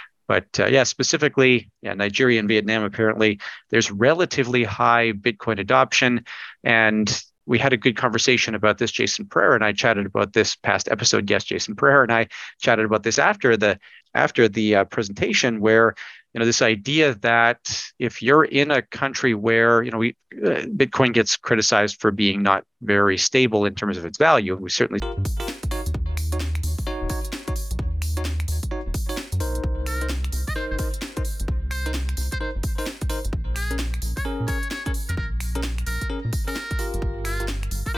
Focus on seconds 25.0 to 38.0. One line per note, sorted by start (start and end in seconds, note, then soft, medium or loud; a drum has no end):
25.02 25.11 F4 medium
25.02 25.11 G4 medium
25.02 25.11 A#4 medium
25.17 25.23 G2 medium
25.25 kick loud
25.25 open hi-hat loud
25.40 25.48 F4 medium
25.40 25.48 G4 medium
25.40 25.48 A#4 loud
25.40 open hi-hat medium
25.48 snare loud
25.63 kick loud
25.63 closed hi-hat medium
25.71 25.80 D#4 medium
25.71 25.80 F#4 medium
25.71 25.80 C#5 loud
25.71 open hi-hat loud
25.86 25.92 D#2 loud
25.86 closed hi-hat medium
25.94 26.60 D#2 loud
25.94 kick loud
26.17 finger snap medium
26.17 open hi-hat loud
26.32 26.37 D#4 medium
26.32 26.37 F#4 medium
26.32 26.37 C#5 medium
26.32 closed hi-hat medium
26.40 snare loud
26.55 finger snap medium
26.55 closed hi-hat soft
26.63 26.75 D#2 loud
26.63 open hi-hat loud
26.78 kick medium
26.78 open hi-hat medium
26.87 27.08 D#4 medium
26.87 27.08 F#4 medium
26.87 27.08 C#5 loud
27.01 27.08 D#1 medium
27.10 27.19 D#4 medium
27.10 27.19 F#4 medium
27.10 27.19 C#5 medium
27.10 kick loud
27.10 open hi-hat loud
27.25 closed hi-hat medium
27.33 snare loud
27.48 27.52 D#4 medium
27.48 27.52 F#4 medium
27.48 27.53 C#5 medium
27.48 kick medium
27.48 closed hi-hat medium
27.56 open hi-hat loud
27.71 27.77 A#1 medium
27.71 closed hi-hat medium
27.79 28.45 D#2 loud
27.79 kick loud
28.02 finger snap medium
28.02 open hi-hat loud
28.17 28.22 D#4 medium
28.17 28.22 F#4 medium
28.17 28.22 C#5 loud
28.17 closed hi-hat medium
28.25 snare loud
28.40 finger snap medium
28.40 closed hi-hat soft
28.48 28.60 D#2 loud
28.48 open hi-hat loud
28.63 kick medium
28.63 closed hi-hat medium
28.71 28.80 D#4 medium
28.71 28.80 F#4 medium
28.71 28.80 C#5 medium
28.86 28.92 D#1 medium
28.94 kick loud
28.94 open hi-hat loud
29.09 29.17 D#4 medium
29.09 29.17 F#4 medium
29.09 29.17 C#5 medium
29.09 open hi-hat medium
29.17 snare loud
29.32 29.42 F#2 medium
29.32 closed hi-hat medium
29.40 29.60 A#1 medium
29.40 29.98 D#4 medium
29.40 29.98 A#4 medium
29.40 29.98 C5 medium
29.40 open hi-hat loud
29.55 closed hi-hat medium
29.64 30.30 C2 loud
29.64 kick loud
29.86 30.08 A#4 medium
29.86 finger snap medium
29.86 open hi-hat loud
30.01 30.06 D#4 medium
30.01 30.06 A#4 medium
30.01 30.06 C5 medium
30.01 closed hi-hat medium
30.09 snare loud
30.24 finger snap medium
30.24 closed hi-hat soft
30.32 30.44 C2 loud
30.32 open hi-hat loud
30.47 30.54 D#5 medium
30.47 kick medium
30.47 open hi-hat medium
30.56 30.77 D#4 medium
30.56 30.77 A#4 medium
30.56 30.65 C5 medium
30.56 30.77 C5 loud
30.71 30.77 G1 medium
30.71 30.76 C5 medium
30.79 30.88 D#4 medium
30.79 30.88 A#4 medium
30.79 30.88 C5 medium
30.79 kick loud
30.79 open hi-hat loud
30.94 closed hi-hat medium
31.02 snare loud
31.17 31.22 D#4 medium
31.17 31.22 A#4 medium
31.17 31.22 C5 medium
31.17 kick loud
31.17 closed hi-hat medium
31.25 open hi-hat loud
31.40 31.46 G1 loud
31.40 closed hi-hat medium
31.48 32.14 C2 loud
31.48 kick loud
31.71 31.92 C5 medium
31.71 finger snap medium
31.71 open hi-hat loud
31.86 31.91 D#4 medium
31.86 31.91 A#4 medium
31.86 31.91 C5 medium
31.86 closed hi-hat medium
31.94 snare loud
32.09 finger snap medium
32.09 closed hi-hat soft
32.17 32.29 C2 loud
32.17 open hi-hat loud
32.32 32.37 C5 medium
32.32 kick medium
32.32 closed hi-hat medium
32.40 32.49 D#4 medium
32.40 32.49 A#4 medium
32.40 32.50 C5 medium
32.40 32.49 C5 medium
32.55 32.62 G1 medium
32.63 kick loud
32.63 open hi-hat loud
32.78 32.86 D#4 medium
32.78 32.86 A#4 medium
32.78 32.86 C5 loud
32.78 open hi-hat medium
32.86 snare loud
33.01 kick loud
33.01 closed hi-hat medium
33.10 33.18 D#4 medium
33.10 33.18 A#4 medium
33.10 33.18 C5 loud
33.10 open hi-hat loud
33.25 33.31 G1 loud
33.25 closed hi-hat medium
33.33 33.99 A#1 loud
33.33 kick loud
33.55 33.77 G#4 medium
33.55 finger snap medium
33.55 open hi-hat loud
33.71 33.76 C#4 medium
33.71 33.76 G#4 medium
33.71 33.76 A#4 medium
33.71 closed hi-hat medium
33.79 snare loud
33.94 finger snap medium
33.94 closed hi-hat soft
34.02 34.13 A#1 loud
34.02 open hi-hat loud
34.17 34.23 C#5 medium
34.17 kick medium
34.17 open hi-hat medium
34.25 34.46 C#4 medium
34.25 34.46 G#4 medium
34.25 34.46 A#4 loud
34.40 34.46 A#2 medium
34.48 34.57 C#4 medium
34.48 34.57 G#4 medium
34.48 34.57 A#4 medium
34.48 34.69 C#5 medium
34.48 kick loud
34.48 open hi-hat loud
34.63 closed hi-hat medium
34.71 34.81 C#5 medium
34.71 snare loud
34.86 34.91 C#4 medium
34.86 34.91 G#4 medium
34.86 34.91 A#4 medium
34.86 34.91 C#5 medium
34.86 kick loud
34.86 closed hi-hat soft
34.94 open hi-hat loud
35.09 35.15 F2 loud
35.09 35.14 A#4 medium
35.09 closed hi-hat medium
35.17 35.84 A#1 loud
35.17 35.27 A#4 medium
35.17 kick loud
35.40 finger snap medium
35.40 open hi-hat loud
35.55 35.60 C#4 medium
35.55 35.60 G#4 medium
35.55 35.60 A#4 medium
35.55 closed hi-hat medium
35.63 snare loud
35.78 finger snap medium
35.78 closed hi-hat soft
35.86 35.98 A#1 loud
35.86 36.08 A#4 medium
35.86 open hi-hat loud
36.01 kick medium
36.01 closed hi-hat medium
36.10 36.18 C#4 medium
36.10 36.18 G#4 medium
36.10 36.18 A#4 medium
36.24 36.31 A#2 medium
36.33 kick loud
36.33 open hi-hat loud
36.48 36.55 C#4 medium
36.48 36.55 G#4 medium
36.48 36.55 A#4 medium
36.48 36.85 A#4 medium
36.48 open hi-hat medium
36.56 snare loud
36.71 kick loud
36.71 closed hi-hat medium
36.79 37.36 F4 medium
36.79 37.36 G4 medium
36.79 37.37 A#4 medium
36.79 open hi-hat loud
36.94 37.00 G1 loud
36.94 closed hi-hat medium
37.02 37.68 G1 loud
37.02 kick loud
37.25 37.46 F4 medium
37.25 finger snap medium
37.25 open hi-hat loud
37.40 37.45 F4 medium
37.40 37.45 G4 medium
37.40 37.45 A#4 medium
37.40 closed hi-hat medium
37.48 snare loud
37.63 finger snap medium
37.63 closed hi-hat soft
37.71 37.83 G1 loud
37.71 open hi-hat loud
37.86 37.93 A#4 medium
37.86 kick medium
37.86 open hi-hat medium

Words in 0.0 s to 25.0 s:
But uh, yeah, specifically, yeah, Nigeria and Vietnam, apparently, there's relatively high Bitcoin adoption. And we had a good conversation about this. Jason Pereira and I chatted about this past episode. Yes, Jason Pereira and I chatted about this after the after the uh, presentation, where you know this idea that if you're in a country where you know we, uh, Bitcoin gets criticized for being not very stable in terms of its value, we've certainly